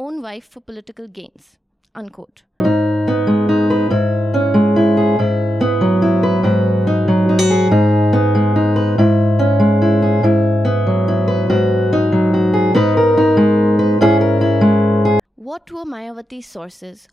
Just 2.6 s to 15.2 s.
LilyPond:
\new Staff \with { instrumentName = "Steel-string acoustic guitar" } { \time 3/4 \key gis \minor \tempo 4 = 142 << { dis'4 b4 dis'8 b'8 | e'4 cis'4 e'8 gis'8 | e'4 b4 e'8 b'8 | fis'4 dis'4 dis'16 fis'16 gis'8 |
dis'4 b4 dis'8 b'8 | e'4 cis'4 e'8 gis'8 | e'4 b4 e'8 b'8 | fis'4 dis'4 fis'8 gis'8 |
<b dis' b'>8 ais'8 dis'4. b'8 | <cis' e' gis'>8 ais'8 e'4. gis'8 | } \\ { gis,4. gis4. | gis,4. gis4. | gis,4. fis4. | gis,4. fis4. |
gis,4. gis4. | gis,4. gis4. | gis,4. fis4. | gis,4. fis4. |
gis,4. gis4. | gis,4. gis4. | } >> }